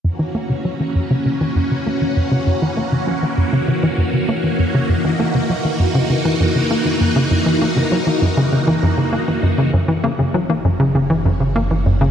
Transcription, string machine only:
\new Staff \with { instrumentName = "String machine" } { \time 4/4 \key fis \mixolydian \tempo 4 = 99 << { <e ais fis'>1~ | <e ais fis'>1~ | <e ais fis'>1~ | <e ais fis'>1 |
<e ais fis'>1 | } \\ { cis'1~ | cis'1 | dis'1~ | dis'1 |
cis'1 | } >> }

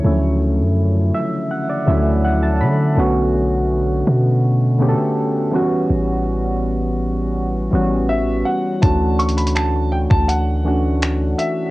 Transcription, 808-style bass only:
\new Staff \with { instrumentName = "808-style bass" } { \clef bass \time 4/4 \key d \major \tempo 4 = 82 d,8. fis,8. r4 d,4 d8 | b,,4. b,4~ b,16 r4 r16 | a,,2~ a,,8 a,,4 r8 | d,4.~ d,16 d,4.~ d,16 r8 | }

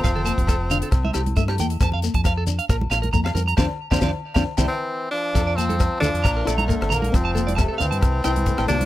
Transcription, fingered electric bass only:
\new Staff \with { instrumentName = "Fingered electric bass" } { \clef bass \time 4/4 \key f \major \tempo 4 = 135 f,,8. f,,4~ f,,16 c,8 c,8 g,8 e,8 | f,8. f,4~ f,16 bes,,8 bes,,8 f,8 f,8 | f,16 r8 f,16 f,16 r8 f,16 r16 c,16 r4. | f,4. d,16 f,16 bes,,8 bes,,8. g,,16 bes,,8 |
f,,4. d,16 g,16 c,8 c,8. a,,16 c,8 | }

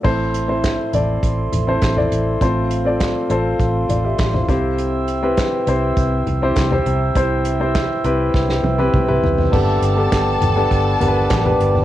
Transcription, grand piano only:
<<
  \new Staff \with { instrumentName = "Grand piano" } { \time 4/4 \key g \mixolydian \tempo 4 = 101 << { r1 | r2 r8 <f' d''>16 <g' e''>8 <e' c''>8 r16 | r1 | r1 |
r1 | } \\ { <c' e' a' c''>8. <c' e' a' c''>8. <c' e' a' d''>4~ <c' e' a' d''>16 <c' e' a' c''>8 <c' e' a' d''>8. | <c' f' a' c''>8. <c' f' a' d''>8. <c' f' a' c''>4~ <c' f' a' c''>16 r8. <c' e' g' c''>8~ | <c' e' g' c''>8. <c' e' g' b'>8. <c' e' g' c''>4~ <c' e' g' c''>16 <c' e' g' c''>8 <c' e' g' c''>8. | <c' e' g' c''>8. <c' e' g' c''>8. <c' e' g' b'>4~ <c' e' g' b'>16 <c' e' g' b'>8 <c' e' g' b'>8. |
<b d' g' a'>8. <b d' g' a'>4 <b d' g' a'>8. <b d' g' bes' b'>8. <b d' g' b'>8. | } >> }
  \new Staff \with { instrumentName = "Grand piano" } { \clef bass \time 4/4 \key g \mixolydian a,4. r2 r8 | a,4. r2 c8~ | c4 r2 r8 c8~ | c4 r2. |
g,4. r2 r8 | }
>>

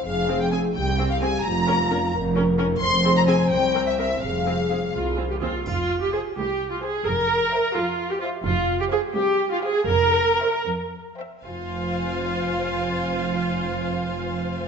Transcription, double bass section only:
\new Staff \with { instrumentName = "Double bass section" } { \clef bass \time 6/8 \key f \minor \tempo 4. = 85 f,,4. c,4. | f,,4. f,,4. | f,,4. c,4. | f,,4. c,4. |
f,,4 r2 | f,,4 r2 | f,,4 r2 | f,,4 r2 |
f,,2.~ | f,,2. | }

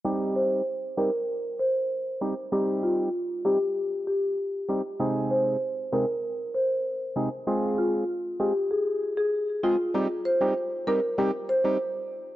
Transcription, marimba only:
\new Staff \with { instrumentName = "Marimba" } { \time 4/4 \key c \minor \tempo 4 = 97 r8 c''16 r8. bes'16 r8. c''16 r4 r16 | r8 f'16 r8. g'16 r8. g'16 r4 r16 | r8 c''16 r8. bes'16 r8. c''16 r4 r16 | r8 f'16 r8. g'16 r16 aes'16 r8 aes'16 r8 f'16 r16 |
r8 c''16 r8. bes'16 r8. c''16 r4 r16 | }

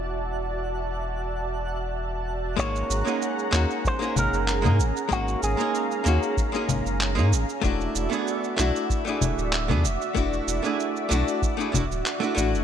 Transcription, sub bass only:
\new Staff \with { instrumentName = "Sub bass" } { \clef bass \time 4/4 \key gis \phrygian \tempo 4 = 95 e,,1 | gis,,8 gis,,16 r8. dis,16 r8. gis,,16 fis,,8 gis,16 gis,,16 r16 | gis,,8 gis,,16 r8. dis,16 r8. gis,,16 fis,,8 gis,16 gis,,16 r16 | e,,8 e,,16 r8. b,,16 r8. e,,16 d,,8 e,16 e,,16 r16 |
e,,8 e,,16 r8. b,,16 r8. e,,16 d,,16 r8 a,,16 e,,16 | }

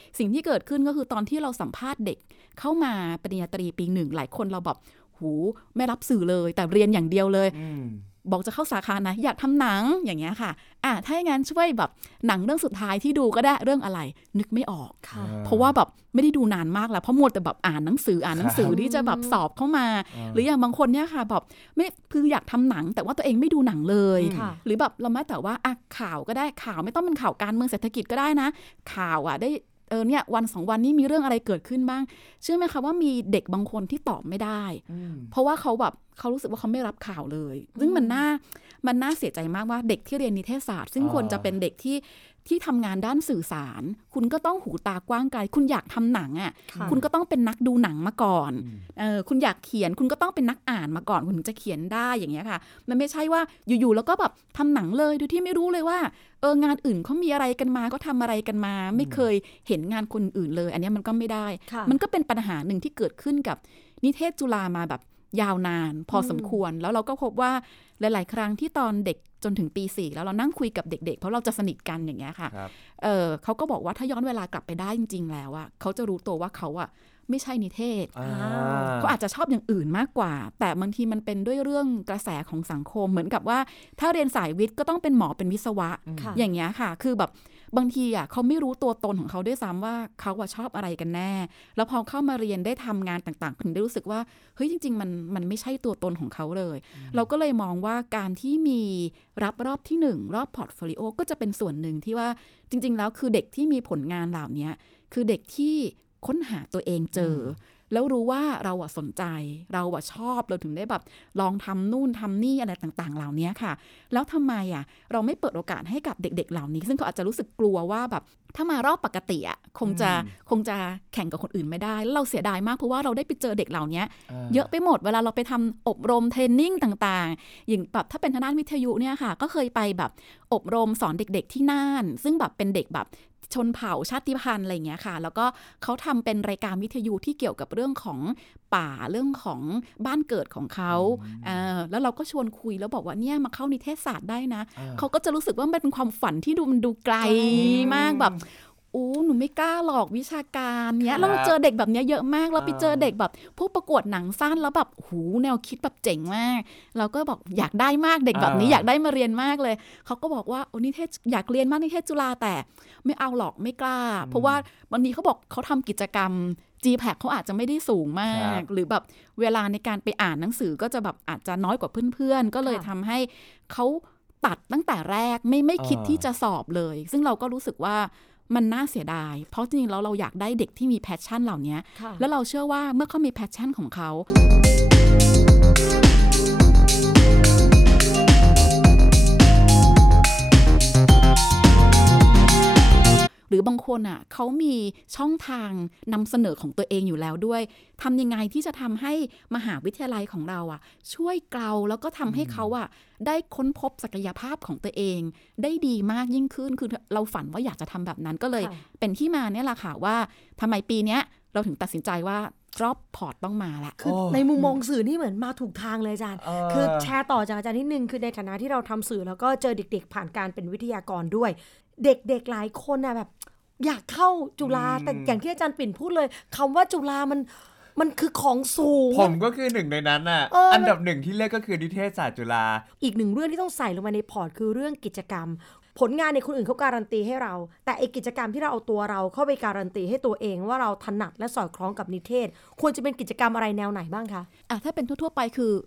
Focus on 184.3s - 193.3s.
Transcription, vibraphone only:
\new Staff \with { instrumentName = "Vibraphone" } { \time 4/4 \key f \minor \tempo 4 = 107 ees''8 c''8 c''2 r4 | r4 c''4 ees''8. f''8. f''8 | ees''8 ees''8 f''8 aes''4 ees''4. | g''8 bes''4 aes''8 bes''8 aes''8 g''8 f''8 | }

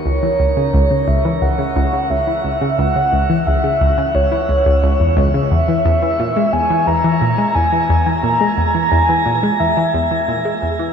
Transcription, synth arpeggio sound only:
\new Staff \with { instrumentName = "Synth arpeggio sound" } { \clef bass \time 4/4 \key e \lydian \tempo 4 = 88 cis,16 e16 cis,16 cis16 cis,16 cis16 cis,16 e16 cis,16 cis16 cis,16 cis16 cis,16 e16 cis,16 cis16 | cis,16 cis16 cis,16 e16 cis,16 cis16 cis,16 cis16 cis,16 e16 cis,16 cis,16 cis,16 e,16 cis,16 cis16 | e,16 e16 e,16 e16 ais,16 gis16 e,16 e16 e,16 e16 ais,16 gis16 e,16 e16 e,16 e16 | ais,16 gis16 e,16 e16 e,16 e16 ais,16 gis16 e,16 e16 e,16 e16 ais,16 gis16 e,16 e16 | }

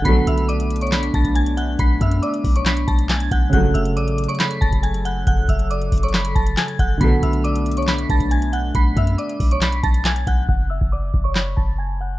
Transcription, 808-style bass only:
\new Staff \with { instrumentName = "808-style bass" } { \clef bass \time 4/4 \key b \dorian \tempo 4 = 138 b,,8 b,,2 b,,4. | b,,8 fis,8 r8 b,,4 b,,4 b,,8 | fis,,8 fis,,8 a,,8. r8. fis,,4. | fis,,8 fis,,4 fis,,4 fis,,8 r8 fis,,8 |
b,,8 b,,2 b,,4. | b,,8 fis,8 r8 b,,4 b,,4 b,,8 | fis,,8. fis,,8. fis,,4 fis,,4. | }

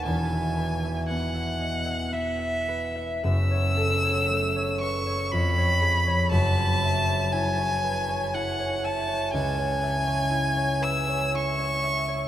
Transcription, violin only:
\new Staff \with { instrumentName = "Violin" } { \time 3/4 \key fis \dorian \tempo 4 = 59 gis''4 fis''4 e''4 | e'''4. cis'''8 b''4 | a''4 gis''4 fis''8 a''8 | \key cis \minor gis''4. e'''8 cis'''4 | }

